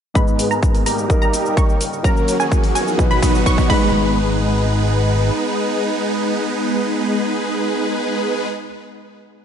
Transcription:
0.14 1.05 G#2 medium
0.14 1.05 G#3 medium
0.14 0.48 G#3 medium
0.14 1.09 B3 medium
0.14 1.05 B3 medium
0.14 0.48 B3 medium
0.14 0.48 D#4 medium
0.14 1.05 D#4 medium
0.14 0.48 G#4 medium
0.14 0.48 B4 loud
0.14 1.09 G#5 medium
0.14 0.48 B5 loud
0.14 2.02 D#6 medium
0.14 kick loud
0.14 riser medium
0.14 shaker soft
0.28 shaker soft
0.39 0.59 G#1 loud
0.39 open hi-hat loud
0.39 shaker medium
0.51 0.83 G#3 medium
0.51 0.83 B3 medium
0.51 0.83 D#4 medium
0.51 0.83 G#4 medium
0.51 0.83 A#4 medium
0.51 0.83 A#5 medium
0.51 shaker soft
0.63 kick loud
0.63 shaker soft
0.75 open hi-hat medium
0.75 shaker soft
0.86 1.06 G#1 loud
0.86 1.15 G3 medium
0.86 1.15 A#3 medium
0.86 1.15 D#4 medium
0.86 1.15 G4 medium
0.86 1.15 A#4 medium
0.86 1.15 A#5 medium
0.86 open hi-hat loud
0.86 shaker medium
0.98 shaker soft
1.09 1.99 G3 medium
1.09 1.99 A#3 medium
1.09 2.00 D#4 medium
1.09 2.97 A#4 medium
1.09 2.00 A#4 medium
1.09 2.03 G5 medium
1.09 kick loud
1.09 shaker soft
1.22 1.54 G3 loud
1.22 1.54 A#3 medium
1.22 1.54 D#4 medium
1.22 1.54 G4 medium
1.22 1.54 A#4 loud
1.22 1.54 A#5 loud
1.22 shaker soft
1.33 1.53 D#1 loud
1.33 open hi-hat loud
1.33 shaker medium
1.46 shaker soft
1.57 1.75 G3 medium
1.57 1.75 A#3 medium
1.57 1.75 C#6 loud
1.57 kick loud
1.57 shaker soft
1.69 shaker soft
1.81 2.01 D#1 loud
1.81 open hi-hat loud
1.81 shaker medium
1.93 shaker soft
2.03 2.94 F#3 medium
2.03 2.37 F#3 loud
2.03 2.94 A#3 medium
2.03 2.37 A#3 medium
2.03 2.37 C#4 medium
2.03 2.94 C#4 medium
2.03 2.37 F#4 medium
2.03 2.37 A#4 loud
2.03 2.95 A#4 medium
2.03 2.98 F#5 medium
2.03 2.37 A#5 loud
2.03 2.98 C#6 medium
2.03 kick loud
2.03 shaker soft
2.17 shaker soft
2.28 2.48 F#1 loud
2.28 open hi-hat loud
2.28 shaker medium
2.40 2.72 F#3 medium
2.40 2.72 A#3 medium
2.40 2.72 C#4 medium
2.40 2.72 F#4 medium
2.40 2.72 G#4 medium
2.40 2.72 G#5 medium
2.40 shaker soft
2.52 kick loud
2.52 shaker soft
2.64 open hi-hat medium
2.64 shaker soft
2.75 2.95 F#1 loud
2.75 3.04 F#3 medium
2.75 3.04 B3 medium
2.75 3.04 D#4 medium
2.75 3.04 F#4 medium
2.75 3.04 G#4 medium
2.75 3.04 G#5 medium
2.75 open hi-hat loud
2.75 shaker medium
2.87 shaker soft
2.98 3.69 B2 medium
2.98 3.69 F#3 medium
2.98 3.68 B3 medium
2.98 3.69 D#4 medium
2.98 3.69 B4 medium
2.98 3.70 B4 medium
2.98 3.69 F#5 medium
2.98 3.69 D#6 medium
2.98 kick loud
2.98 shaker soft
3.11 3.43 F#3 loud
3.11 3.43 B3 medium
3.11 3.43 D#4 medium
3.11 3.43 F#4 medium
3.11 3.43 B4 loud
3.11 3.43 B5 loud
3.11 shaker soft
3.22 3.42 B1 loud
3.22 kick loud
3.22 open hi-hat loud
3.22 shaker medium
3.35 shaker soft
3.46 3.64 F#3 medium
3.46 3.64 B3 medium
3.46 3.64 D#4 medium
3.46 3.64 F#4 medium
3.46 3.64 C#5 loud
3.46 3.64 C#6 loud
3.46 kick loud
3.46 shaker soft
3.58 kick medium
3.58 shaker soft
3.68 5.31 G#1 loud
3.68 8.61 G#3 medium
3.68 8.47 G#3 medium
3.68 8.62 B3 medium
3.68 8.47 B3 medium
3.68 8.47 D#4 medium
3.68 8.63 D#4 medium
3.68 8.47 G#4 medium
3.68 8.47 B4 loud
3.68 8.47 B4 medium
3.68 8.64 B4 loud
3.68 8.63 B5 loud
3.68 kick loud
3.68 crash medium

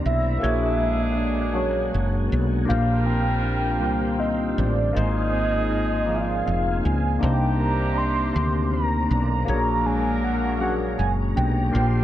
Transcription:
0.00 0.41 C3 medium
0.00 0.49 D#3 medium
0.00 0.39 A#3 medium
0.00 0.79 A#3 medium
0.00 0.43 C4 medium
0.00 0.43 D4 medium
0.00 0.82 D4 medium
0.00 0.43 D#4 medium
0.00 0.43 G4 medium
0.00 0.38 C5 medium
0.00 0.43 C5 medium
0.00 0.43 D5 medium
0.00 0.38 A#5 medium
0.06 0.39 B1 medium
0.06 1.20 E5 loud
0.39 2.66 A#2 medium
0.39 2.26 D3 medium
0.39 2.26 G#3 medium
0.39 1.15 A#3 medium
0.39 0.47 C#4 medium
0.39 2.26 D4 medium
0.39 1.16 F#4 medium
0.39 2.26 G#4 medium
0.39 1.17 G#4 medium
0.39 2.66 A#4 medium
0.39 2.65 F#5 medium
0.39 2.65 G#5 medium
0.43 1.89 A#1 loud
0.43 1.19 D4 medium
0.43 1.18 C#5 medium
0.79 1.91 G#3 medium
1.15 2.29 D4 medium
1.15 1.57 D5 medium
1.53 2.75 F#3 medium
1.53 2.29 A#3 medium
1.53 2.29 D4 medium
1.53 2.30 F#4 medium
1.53 2.31 G#4 medium
1.53 2.40 C#5 medium
1.57 2.31 C#5 medium
1.92 2.27 F#1 medium
1.92 2.75 G#3 medium
2.29 2.65 B1 medium
2.29 3.08 D4 medium
2.65 4.94 A#2 medium
2.65 4.52 G3 medium
2.65 3.42 A#3 medium
2.65 4.52 A#3 medium
2.65 3.42 D4 medium
2.65 4.52 F4 medium
2.65 3.43 F4 medium
2.65 3.44 G4 medium
2.65 4.52 A#4 medium
2.65 9.43 C5 medium
2.65 7.17 F5 medium
2.65 3.03 F5 loud
2.65 4.92 G5 medium
2.70 3.83 A#1 loud
2.70 3.44 C5 medium
3.05 4.18 C4 medium
3.05 3.41 G5 loud
3.43 4.55 D4 medium
3.43 4.21 G5 loud
3.79 4.53 C2 loud
3.79 4.56 D3 medium
3.79 5.01 G3 medium
3.79 4.55 A#3 medium
3.79 4.57 F4 medium
3.79 4.57 G4 medium
3.84 4.58 C5 medium
4.18 5.31 C4 medium
4.18 4.60 D#5 medium
4.56 4.91 A1 medium
4.56 5.01 D4 medium
4.56 4.97 D5 medium
4.93 6.42 G#1 loud
4.93 7.20 G#2 medium
4.93 6.79 F3 medium
4.93 6.79 G#3 medium
4.93 5.69 A#3 medium
4.93 5.69 D#4 medium
4.93 6.79 D#4 medium
4.93 5.70 F4 medium
4.93 6.79 G#4 medium
4.93 5.71 G#4 medium
4.93 6.11 D#5 loud
4.93 7.18 G#5 medium
4.97 5.71 C5 medium
5.31 6.45 C4 medium
5.69 6.82 D#4 medium
6.06 7.28 F3 medium
6.06 6.82 A#3 medium
6.06 6.82 D#4 medium
6.06 6.83 F4 medium
6.06 6.84 G#4 medium
6.06 6.46 F5 loud
6.10 6.84 D5 medium
6.45 6.80 F1 medium
6.45 7.57 C4 medium
6.45 6.86 F5 loud
6.82 7.18 C#2 medium
6.82 7.95 D#4 medium
6.82 7.21 G#5 loud
7.19 8.31 C2 loud
7.19 9.05 C3 medium
7.19 9.46 C3 medium
7.19 9.05 G3 medium
7.19 7.95 A#3 medium
7.19 7.96 D4 medium
7.19 9.05 D4 medium
7.19 7.96 D#4 medium
7.19 9.05 G4 medium
7.19 7.97 G4 medium
7.19 9.45 D5 medium
7.19 7.62 G5 loud
7.19 9.45 A#5 medium
7.24 7.98 C5 medium
7.57 8.71 A#3 medium
7.57 7.99 A#5 loud
7.95 9.08 D4 medium
7.95 8.72 C6 loud
8.33 9.06 D2 medium
8.33 9.54 D#3 medium
8.33 9.09 A#3 medium
8.33 9.10 C4 medium
8.33 9.09 D4 medium
8.33 9.10 G4 medium
8.37 9.11 C5 medium
8.71 9.85 A#3 medium
8.71 9.07 A#5 loud
9.09 9.44 B1 medium
9.09 9.88 D4 medium
9.09 9.88 A#5 loud
9.45 10.94 A#1 loud
9.45 11.72 A#2 medium
9.45 11.32 F#3 medium
9.45 10.21 A#3 medium
9.45 11.32 A#3 medium
9.45 9.53 C#4 medium
9.45 11.32 D4 medium
9.45 10.22 F#4 medium
9.45 11.70 G#4 medium
9.45 10.23 G#4 medium
9.45 11.32 A#4 medium
9.45 11.71 C#5 medium
9.45 11.71 A#5 medium
9.49 10.25 D4 medium
9.49 10.24 C#5 medium
9.85 10.96 G#3 medium
9.85 10.23 G#5 loud
10.23 11.36 D4 medium
10.23 10.58 F#5 loud
10.58 11.80 F#3 medium
10.58 11.35 A#3 medium
10.58 10.66 C#4 medium
10.58 11.36 F#4 medium
10.58 11.36 G#4 medium
10.58 10.75 F#5 loud
10.63 11.39 D4 medium
10.63 11.37 C#5 medium
10.97 11.32 F#1 medium
10.97 11.80 G#3 medium
10.97 11.12 G#5 loud
11.36 11.70 B1 loud
11.36 12.03 D4 medium
11.36 12.03 G5 loud
11.71 12.03 A#1 loud
11.71 12.03 A#2 medium
11.71 12.03 D3 medium
11.71 12.03 F3 medium
11.71 12.03 A#3 medium
11.71 12.03 C4 medium
11.71 12.03 D4 medium
11.71 12.03 F4 medium
11.71 12.03 G4 medium
11.71 12.03 F5 medium
11.71 12.03 C6 medium
11.76 12.03 C5 medium

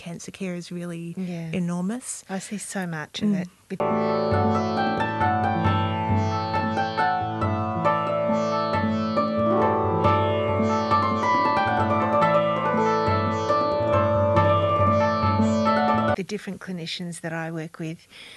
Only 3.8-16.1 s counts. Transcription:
3.80 4.98 A2 medium
3.80 5.54 E3 medium
3.80 3.90 A3 medium
3.80 7.12 D4 soft
3.80 6.92 E4 soft
3.80 4.83 F#4 soft
3.80 4.39 G4 soft
3.80 6.47 A4 medium
3.80 6.30 B4 soft
3.80 6.23 C5 medium
3.80 6.10 D5 medium
3.80 4.54 E5 medium
3.80 4.03 A5 medium
3.86 4.44 A3 medium
3.86 tabla tin medium
4.09 tabla na medium
4.31 4.83 F#5 medium
4.31 tabla na medium
4.31 tabla ge medium
4.44 6.11 A3 medium
4.55 6.84 E5 medium
4.77 5.27 G5 medium
4.77 tabla te medium
4.87 tabla te medium
4.98 7.20 A2 medium
4.98 5.66 A5 loud
4.98 tabla ke medium
5.09 tabla te medium
5.20 5.49 F#5 medium
5.20 tabla na medium
5.20 tabla ge medium
5.42 6.76 G5 medium
5.42 tabla ge soft
5.54 7.75 E3 medium
5.65 6.55 A5 medium
5.65 tabla na medium
5.65 tabla ge medium
6.09 6.63 A3 medium
6.09 tabla tin medium
6.09 tabla ge medium
6.32 tabla na medium
6.54 8.48 A5 medium
6.54 tabla na medium
6.54 tabla ge medium
6.63 8.29 A3 medium
6.77 7.05 G5 medium
6.98 9.14 F#5 medium
6.98 tabla na medium
7.21 9.36 A2 medium
7.41 8.06 E5 medium
7.41 tabla tin medium
7.41 tabla ge medium
7.75 9.91 E3 medium
7.85 9.16 D5 medium
7.85 tabla na medium
8.07 8.73 E5 medium
8.29 8.83 A3 medium
8.29 tabla tin medium
8.52 tabla na medium
8.73 11.03 E5 medium
8.73 tabla na medium
8.73 tabla ge medium
8.83 10.59 A3 medium
9.17 10.04 D5 medium
9.17 tabla te medium
9.28 tabla te medium
9.37 11.65 A2 medium
9.37 tabla ke medium
9.46 12.94 E4 soft
9.50 11.63 F#4 soft
9.50 11.73 G4 soft
9.50 tabla te medium
9.57 12.50 A4 soft
9.57 11.08 B4 soft
9.62 11.29 C5 medium
9.62 tabla na medium
9.62 tabla ge medium
9.83 tabla ge soft
9.91 10.04 E3 medium
10.04 12.20 E3 medium
10.04 11.89 D5 medium
10.04 tabla na loud
10.04 tabla ge medium
10.48 tabla tin medium
10.48 tabla ge medium
10.59 11.11 A3 medium
10.70 tabla na medium
10.91 12.54 D6 medium
10.91 tabla na medium
10.91 tabla ge medium
11.02 11.29 C6 medium
11.11 12.73 A3 medium
11.23 12.08 B5 loud
11.34 tabla te medium
11.45 13.38 A5 medium
11.45 tabla te medium
11.57 11.73 G5 loud
11.57 tabla ke medium
11.65 13.79 A2 medium
11.65 11.76 F#5 medium
11.65 tabla te medium
11.77 12.22 E5 medium
11.77 13.92 F#5 medium
11.77 tabla tin medium
11.77 tabla ge medium
11.90 12.12 D5 medium
12.00 12.56 C5 medium
12.00 tabla na medium
12.13 12.34 D5 medium
12.20 14.34 E3 medium
12.20 13.06 E5 loud
12.20 tabla na medium
12.34 13.48 D5 medium
12.56 12.71 C5 medium
12.64 13.99 B4 medium
12.64 tabla tin medium
12.73 13.27 A3 medium
12.77 15.70 A4 medium
12.86 tabla na medium
13.06 15.36 E5 medium
13.06 tabla na medium
13.06 tabla ge medium
13.27 14.86 A3 medium
13.49 13.87 D5 loud
13.49 tabla te medium
13.61 tabla te medium
13.72 tabla ke medium
13.79 15.93 A2 medium
13.79 tabla te medium
13.87 14.36 D5 medium
13.93 16.15 C5 medium
13.93 tabla na medium
13.93 tabla ge medium
14.15 tabla ge medium
14.34 16.15 E3 medium
14.34 14.44 D5 medium
14.34 tabla na loud
14.34 tabla ge loud
14.44 14.49 D5 medium
14.49 14.57 D5 medium
14.57 14.62 D5 soft
14.62 14.69 D5 medium
14.69 14.76 D5 medium
14.76 14.80 D5 medium
14.76 tabla tin medium
14.76 tabla ge medium
14.80 14.86 D5 medium
14.86 15.39 A3 medium
14.86 15.88 D5 medium
15.00 tabla na medium
15.23 tabla na medium
15.23 tabla ge medium
15.39 16.15 A3 medium
15.45 tabla te medium
15.66 15.97 E5 medium
15.66 tabla na medium
15.76 16.08 F#5 medium
15.88 16.15 D5 medium
15.88 tabla na medium
15.93 16.15 A2 medium
15.98 16.15 E5 medium
16.08 16.15 F#5 medium
16.08 tabla tin medium
16.08 tabla ge medium

